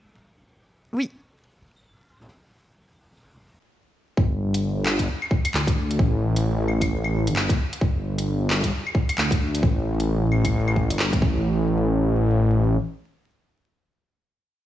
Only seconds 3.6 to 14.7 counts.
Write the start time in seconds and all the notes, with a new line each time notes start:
4.17 G1, kick
4.54 closed hi-hat
4.86 clap
4.99 kick, closed hi-hat
5.22 claves
5.31 kick
5.45 closed hi-hat, claves
5.54 D2, clap
5.67 kick, closed hi-hat
5.91 closed hi-hat
5.99 A1, kick
6.36 closed hi-hat
6.68 claves
6.81 kick, closed hi-hat, claves
7.04 claves
7.27 G1, closed hi-hat
7.36 clap
7.49 kick, closed hi-hat
7.73 closed hi-hat
7.81 G1, kick
8.18 closed hi-hat
8.50 clap
8.63 kick, closed hi-hat
8.87 claves
8.95 kick
9.09 closed hi-hat, claves
9.18 D2, clap
9.31 kick, closed hi-hat
9.55 closed hi-hat
9.63 A1, kick
10.00 closed hi-hat
10.32 claves
10.45 kick, closed hi-hat, claves
10.68 claves
10.76 kick
10.90 G1, closed hi-hat
10.99 clap
11.13 kick, closed hi-hat
11.22 A1, kick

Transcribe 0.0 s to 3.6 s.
Oui.